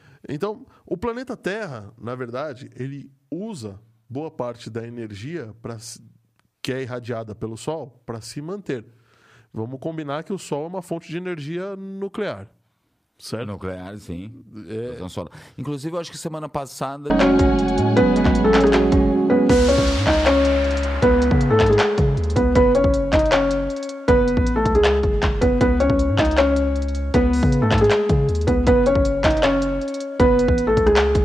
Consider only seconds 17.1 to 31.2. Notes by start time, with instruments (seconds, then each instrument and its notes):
Already playing: 808-style bass F#1, tine electric piano F#3 G#3 A3 C#4, string section C#5 F#5 G#5
17.11 cross-stick
17.20 felt piano C#4 C#5, tine electric piano F#4, clap, closed hi-hat
17.39 808-style bass F#1, tine electric piano C#4, kick, closed hi-hat
17.59 closed hi-hat
17.68 closed hi-hat
17.78 808-style bass A2, tine electric piano G#3, closed hi-hat
17.97 tine electric piano F#3, felt piano B3 B4, closed hi-hat
18.02 808-style bass F#1
18.16 tine electric piano G#3, closed hi-hat
18.25 808-style bass A1, kick, clap
18.35 closed hi-hat
18.44 felt piano A3 A4
18.54 tine electric piano C#4, clap, closed hi-hat
18.60 felt piano G#3 G#4, cross-stick, closed hi-hat
18.67 closed hi-hat
18.73 tine electric piano F#4, clap, closed hi-hat
18.92 808-style bass F#1, tine electric piano C#4, kick, closed hi-hat
19.30 tine electric piano G#3, felt piano B3 B4
19.49 808-style bass C#2, felt piano B3 B4, kick, closed hi-hat, crash, downlifter
19.69 felt piano C#4 C#5, closed hi-hat
19.78 808-style bass C#2, kick
19.88 closed hi-hat
19.97 808-style bass G#2
20.07 808-style bass C#2, felt piano D#4 D#5, kick, clap, closed hi-hat
20.13 closed hi-hat
20.20 closed hi-hat
20.26 felt piano C#4 C#5, clap, closed hi-hat
20.45 closed hi-hat
20.64 closed hi-hat
20.71 closed hi-hat
20.77 closed hi-hat
20.83 closed hi-hat
21.02 808-style bass C#2, felt piano B3 B4, kick, closed hi-hat
21.22 closed hi-hat
21.31 808-style bass C#3, kick
21.41 closed hi-hat
21.50 808-style bass G#2, felt piano A3 A4
21.60 808-style bass G#2, kick, clap, closed hi-hat
21.66 felt piano G#3 G#4, closed hi-hat
21.72 closed hi-hat
21.79 clap, closed hi-hat
21.98 808-style bass C#3, kick, closed hi-hat
22.17 808-style bass D#2, closed hi-hat
22.24 closed hi-hat
22.30 closed hi-hat
22.36 808-style bass C#2, felt piano B3 B4, kick, closed hi-hat
22.55 808-style bass F#1, felt piano B3 B4, kick, closed hi-hat
22.75 felt piano C#4 C#5, closed hi-hat
22.84 808-style bass F#1, kick
22.94 closed hi-hat
23.13 808-style bass F#1, felt piano D#4 D#5, kick, clap, closed hi-hat
23.19 closed hi-hat
23.25 closed hi-hat
23.32 felt piano C#4 C#5, clap, closed hi-hat
23.51 closed hi-hat
23.70 closed hi-hat
23.76 closed hi-hat
23.83 closed hi-hat
23.89 closed hi-hat
24.08 808-style bass F#1, felt piano B3 B4, kick, closed hi-hat
24.28 closed hi-hat
24.37 808-style bass A1, kick
24.46 closed hi-hat
24.56 felt piano A3 A4
24.65 808-style bass C#2, kick, closed hi-hat
24.75 felt piano G#3 G#4, closed hi-hat
24.84 clap, closed hi-hat
25.03 808-style bass F#1, kick, closed hi-hat
25.22 808-style bass F#1, kick, clap, closed hi-hat
25.41 808-style bass F#1, felt piano B3 B4, kick, closed hi-hat
25.61 808-style bass C#2, felt piano B3 B4, kick, closed hi-hat
25.80 felt piano C#4 C#5, closed hi-hat
25.90 808-style bass C#2, kick
25.99 closed hi-hat
26.09 808-style bass G#2
26.18 808-style bass C#2, felt piano D#4 D#5, kick, clap, closed hi-hat
26.25 closed hi-hat
26.31 closed hi-hat
26.37 felt piano C#4 C#5, clap, closed hi-hat
26.56 closed hi-hat
26.76 closed hi-hat
26.82 closed hi-hat
26.88 closed hi-hat
26.95 closed hi-hat
27.14 808-style bass C#2, felt piano B3 B4, kick, closed hi-hat
27.33 open hi-hat
27.43 808-style bass C#3, kick
27.52 closed hi-hat
27.62 808-style bass G#2, felt piano A3 A4
27.71 808-style bass G#2, kick, clap, closed hi-hat
27.78 felt piano G#4, closed hi-hat
27.82 felt piano G#3, closed hi-hat
27.90 clap, closed hi-hat
28.09 808-style bass C#3, kick, closed hi-hat
28.29 808-style bass D#2, closed hi-hat
28.35 closed hi-hat
28.41 closed hi-hat
28.47 808-style bass C#2, felt piano B3 B4, kick, closed hi-hat
28.67 808-style bass F#1, felt piano B3 B4, kick, closed hi-hat
28.86 felt piano C#4 C#5, closed hi-hat
28.95 808-style bass F#1, kick
29.05 closed hi-hat
29.24 808-style bass F#1, felt piano D#4 D#5, kick, clap, closed hi-hat
29.30 closed hi-hat
29.37 closed hi-hat
29.43 felt piano C#4 C#5, clap, closed hi-hat
29.62 closed hi-hat
29.81 closed hi-hat
29.88 closed hi-hat
29.94 closed hi-hat
30.00 closed hi-hat
30.20 808-style bass F#1, felt piano B3 B4, kick, closed hi-hat
30.39 closed hi-hat
30.48 808-style bass A1, kick
30.58 closed hi-hat
30.67 felt piano A3 A4
30.77 808-style bass C#2, kick, closed hi-hat
30.86 felt piano G#3 G#4, cross-stick, closed hi-hat
30.96 clap, closed hi-hat
31.15 808-style bass F#1, kick, closed hi-hat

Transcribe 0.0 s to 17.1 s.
Então, o planeta Terra, na verdade, ele usa boa parte da energia para que é irradiada pelo Sol para se manter. Vamos combinar que o Sol é uma fonte de energia nuclear. certo? Nuclear, sim. É. Inclusive, eu acho que semana passada